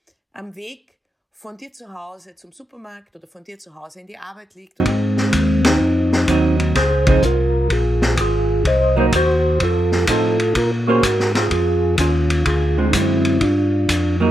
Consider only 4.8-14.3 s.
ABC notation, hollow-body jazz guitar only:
X:1
M:4/4
L:1/8
Q:"Swing" 1/4=126
K:Db
V:1 name="Hollow-body jazz guitar"
z6 [G,CE]2 | z [F,CE] z6 | z [G,B,E] z4 [F,CE=A] z | z [B,DAc] z6 |
z [=D,A,C]3 z3 [G,B,E] |]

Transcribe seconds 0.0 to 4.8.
am Weg von dir zu Hause zum Supermarkt oder von dir zu Hause in die Arbeit liegt